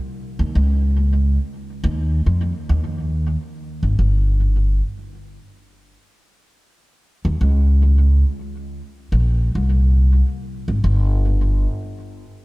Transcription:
upright bass
0.39 D#2
0.55 C#2
1.84 D#2
2.26 F2
2.69 D#2
3.83 G#1
3.99 G1
7.25 D#2
7.41 C#2
9.12 A#1
9.55 C2
10.68 G#1
10.84 G1

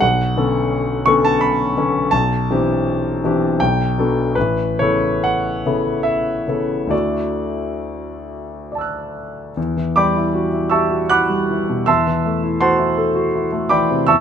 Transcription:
grand piano
0.00 B1 F#5
0.37 D3 B3 C#4 A4
1.06 D3 B3 C#4 A4 C#6
1.25 A5
1.41 B5
1.77 D3 B3 C#4 A4
2.11 B1 A5
2.51 E3 C4 D4 G4
3.24 E3 C4 D4 G4
3.60 B1 G5
3.98 F#3 B3 D4 A4
4.35 A1 B4
4.79 C#3 B3 E4 A4 C#5
5.24 F#5
5.66 C#3 B3 E4 A4
6.03 E5
6.48 C#3 B3 E4 A4
6.87 D2 D3 A3 E4 D5
6.91 F#4
8.72 D5 A5
8.78 E6 F#6
9.57 E2
9.77 E3
9.96 G3 D5 G5 B5 D6
10.17 E4
10.34 F#4
10.52 E4
10.70 G4 E5 A5 C#6 E6
10.90 F#4
11.10 E4 F#5 B5 D6 F#6
11.29 G3
11.51 E3
11.69 B2
11.86 E2 E5 A5 C6 E6
12.07 E3
12.25 A3
12.44 E4
12.61 F#4 C5 F#5 A5 C6
12.79 E4
12.98 A4
13.15 F#4
13.35 E4
13.52 A3
13.69 E3 D5 G5 B5 D6
13.90 C3
14.07 E2 E5 A5 C#6 E6

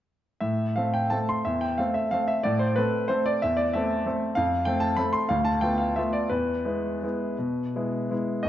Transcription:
grand piano
0.40 A2 E5
0.76 A3 C4 A4 F5
0.94 G5
1.10 A3 C4 A4 A5
1.29 C6
1.45 E2 E5
1.61 G5
1.78 A3 C4 A4 F5
1.94 E5
2.11 A3 C4 A4 F5
2.28 E5
2.43 A2 D5
2.59 C5
2.76 A3 C4 A4 B4
3.08 A3 C4 A4 C5
3.26 D5
3.42 E2 E5
3.57 D5
3.73 A3 C4 A4 E5
4.06 A3 C4 A4
4.35 F2 F5
4.65 A3 C4 A4 G5
4.80 A5
4.96 A3 C4 A4 B5
5.13 C6
5.29 D2 F5
5.45 A5
5.61 A3 B3 F4 G5
5.78 F5
5.96 A3 B3 F4 E5
6.13 D5
6.30 E2 B4
6.65 G#3 B3 E4
7.03 G#3 B3 E4
7.39 B2
7.76 G#3 B3 E4
8.11 G#3 B3 E4
8.43 D#2 D#5

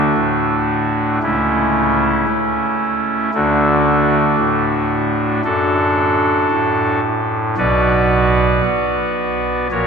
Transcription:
pipe organ
Already playing: D2 D3 A3 D4 F#4
0.17 A2
1.23 C#2 C#3 A3 C#4 E4
2.28 C#4
3.34 D2 D3 A3 D4 F#4
4.39 A2
5.44 F#2 D4 F#4 A4
6.51 A2
7.57 B1 B2 F#4 B4 D5
8.64 B3
9.71 A#1 A#2 F#4 A#4 C#5

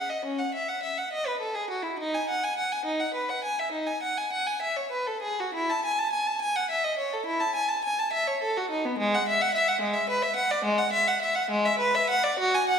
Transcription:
violin
Already playing: F#5
0.10 D#5
0.25 C#4
0.39 F#5
0.54 E5
0.68 F#5
0.83 E5
0.98 F#5
1.13 D#5
1.27 B4
1.40 A4
1.55 G#4
1.70 F#4
1.83 E4
1.99 D#4
2.14 G#5
2.29 F#5
2.44 G#5
2.58 F#5
2.72 G#5
2.85 D#4
3.00 F#5
3.14 B4
3.29 F#5
3.44 G#5
3.59 E5
3.72 D#4
3.87 G#5
4.02 F#5
4.17 G#5
4.32 F#5
4.47 G#5
4.61 E5
4.77 C#5
4.91 B4
5.07 A4
5.22 G#4
5.40 F#4
5.54 E4
5.70 A5
5.85 G#5
5.98 A5
6.13 G#5
6.27 A5
6.41 G#5
6.56 F#5
6.70 E5
6.84 D#5
6.98 C#5
7.13 A4
7.26 E4
7.40 A5
7.55 G#5
7.69 A5
7.84 G#5
7.99 A5
8.13 E5
8.28 C#5
8.42 A4
8.57 F#4
8.70 D#4
8.85 B3
8.98 G#3
9.14 F#5
9.28 E5
9.41 F#5
9.54 E5
9.68 F#5
9.81 G#3
9.94 E5
10.09 B4
10.22 E5
10.36 F#5
10.51 D5
10.64 G#3
10.78 F#5
10.93 E5
11.08 F#5
11.22 E5
11.35 F#5
11.50 G#3
11.66 E5
11.79 B4
11.95 E5
12.10 F#5
12.24 D5
12.39 F#4
12.55 G#5
12.69 F#5

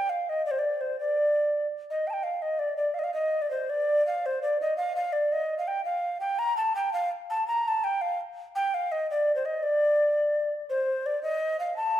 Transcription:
recorder
Already playing: G5
0.09 F5
0.29 D#5
0.46 D5
0.51 C5
0.59 D5
0.81 C5
1.00 D5
1.90 D#5
2.07 G5 A5
2.13 G5
2.23 F5
2.42 D#5
2.59 D5
2.77 D5
2.94 F5
2.99 D#5
3.04 F5
3.14 D#5
3.42 D5
3.51 C5
3.70 D5
4.07 F5
4.26 C5
4.42 D5
4.61 D#5
4.77 F5
4.96 F5
5.13 D5
5.32 D#5
5.58 F5
5.68 G5
5.85 F5
6.20 G5
6.39 A#5
6.57 A5
6.75 G5
6.93 F5
7.30 A5
7.48 A#5
7.68 A5
7.84 G5
8.01 F5
8.56 G5
8.74 F5
8.92 D#5
9.11 D5
9.35 C5
9.45 D#5
9.63 D5
10.70 C5
11.06 D5
11.23 D#5
11.60 F5
11.77 A5

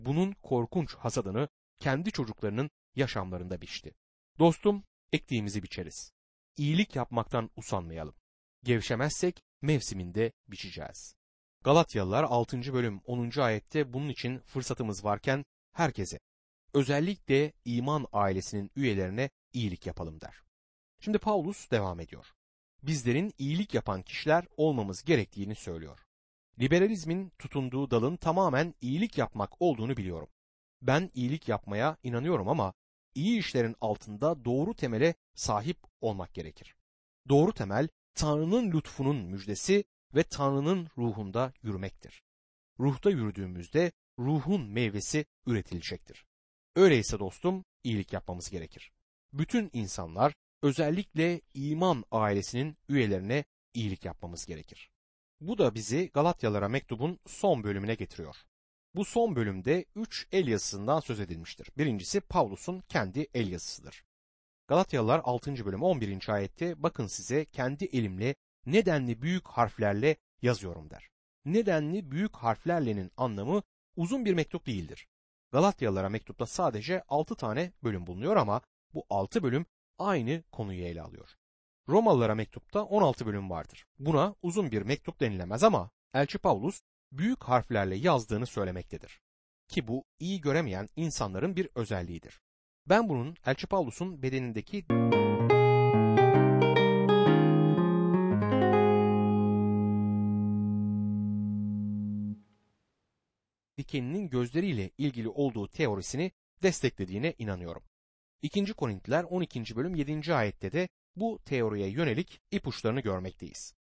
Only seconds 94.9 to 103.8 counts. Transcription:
hollow-body jazz guitar
Already playing: A#2 A#3 C#4 F4 C#5
95.12 G#2 A#4
95.39 A#2
95.50 B2 G#4
95.93 A2
96.17 B2 G4
96.34 C3 G3 D#4
96.62 A#4
96.76 G3 A#4
97.09 G#4
97.26 D#3 G#3 C#4 F4
97.77 F3
98.14 F#3
98.31 G#2
98.42 G#3
98.52 C4
98.62 F#4
98.73 G#4

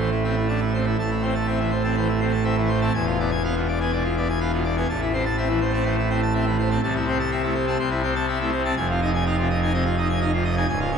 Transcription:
pipe organ
Already playing: A1 A2
0.11 E4
0.24 C4 E5
0.36 E4
0.48 D4 A5
0.61 E4
0.74 C4 C5
0.86 E4
0.98 A1 A2 A5
1.11 E4
1.22 C4 C5
1.35 A5
1.47 C4 E5
1.59 E3 E4
1.71 C5
1.84 C4 A5
1.97 E3 C5
2.08 E4
2.20 C4 C5
2.32 A5
2.44 C4 E5
2.57 E3 E4
2.69 C5
2.81 C4 A5
2.94 E1 E2 G#5
3.07 F4
3.20 B3 D5
3.31 G#5
3.44 B3 F5
3.57 B2 F4
3.68 D5
3.81 B3 G#5
3.92 B2 D5
4.04 F4
4.17 B3 D5
4.29 G#5
4.40 B3 F5
4.53 B2 F4
4.65 D5
4.77 B3 G#5
4.89 A1 A2 A5
5.02 E4
5.13 C4 C5
5.25 A5
5.37 C4 E5
5.49 E3 E4
5.61 C5
5.73 C4 A5
5.85 E3 C5
5.98 E4
6.10 C4 C5
6.23 A5
6.34 C4 E5
6.46 E3 E4
6.58 C5
6.70 C4 A5
6.83 C2 C3 A5
6.95 E4
7.07 C4 C5
7.20 A5
7.31 C4 E5
7.43 A3 E4
7.55 C5
7.67 C4 A5
7.79 C2 C3 C5
7.91 E4
8.03 C4 C5
8.15 A5
8.28 C4 E5
8.40 A3 E4
8.52 C5
8.65 C4 A5
8.77 F1 F2 G#5
8.90 F4
9.02 D#4 D#5
9.15 G#5
9.26 D#4 F5
9.38 C3 F4
9.50 D#5
9.63 D#4 G#5
9.74 C3 D#5
9.86 F4
9.97 D#4 D#5
10.09 G#5
10.21 D#4 F5
10.33 C3 F4
10.45 D#5
10.57 D#4 G#5
10.68 C#1 C#2 G#5
10.80 F4
10.92 C#4 C#5

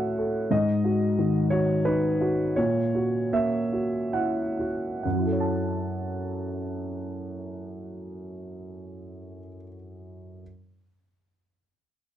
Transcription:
grand piano
Already playing: A2 A3 F#4 A4 C#5 E5 F#5
0.18 A4
0.50 G#2 D#5
0.84 F#4
1.18 D#3
1.50 F#4 C#5
1.85 D#4 B4
2.21 F#4
2.56 A#2 C#5
2.95 F#4
3.33 A#3 E5
3.73 F#4
4.13 E4 F#5
4.59 F#4
5.03 F#2 F#5
5.12 F#3
5.19 E4
5.26 A4
5.32 C#5
5.40 A5

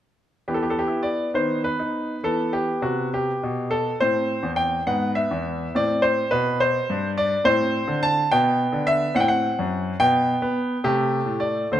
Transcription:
grand piano
0.48 E3 B3 G4
0.54 A4
0.63 G4
0.70 A4
0.79 G4
0.87 E4
1.03 D5
1.34 D#3 B3 C5
1.64 B4
1.79 D#4
2.23 E3 B3 A4
2.53 G4
2.82 C3 F#4
3.14 G4
3.43 B2
3.71 A4
4.00 A2 C4 C5
4.43 E2
4.56 G5
4.87 G#2 B3 F#5
5.15 E5
5.31 E2
5.75 A2 C4 D5
6.02 C5
6.31 B2 B4
6.60 C5
6.90 G2
7.18 D5
7.44 A2 C4 C5
7.88 D3
8.03 A5
8.31 B2 B3 G5
8.72 D3
8.87 E5
9.15 A2 C4 F#5
9.20 G5
9.28 F#5
9.59 F#2
10.00 B2 B3 G5
10.42 B3
10.84 C3 A3 G4
11.25 A2
11.40 D5
11.72 D3 A3 C5

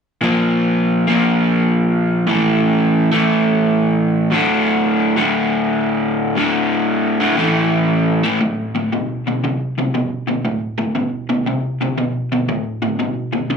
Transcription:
overdriven electric guitar
0.21 A#2 F3 A#3
1.07 A#2 F3 A#3
2.27 A2 E3 A3
3.12 A2 E3 A3
4.31 D2 A2 D3
5.16 D2 A2 D3
6.35 D2 A2 D3
7.20 D2 A2 D3
7.37 A2 E3 A3
8.23 A2 E3 A3
8.41 D2 A2
8.75 D2 A2
8.92 D2 B2
9.27 D2 B2
9.44 D2 C3
9.78 D2 C3
9.94 D2 B2
10.27 D2 B2
10.45 D2 A2
10.78 D2 A2
10.95 D2 B2
11.29 D2 B2
11.46 D2 C3
11.81 D2 C3
11.98 D2 B2
12.32 D2 B2
12.49 D2 A2
12.82 D2 A2
12.99 D2 B2
13.33 D2 B2
13.50 D2 C3

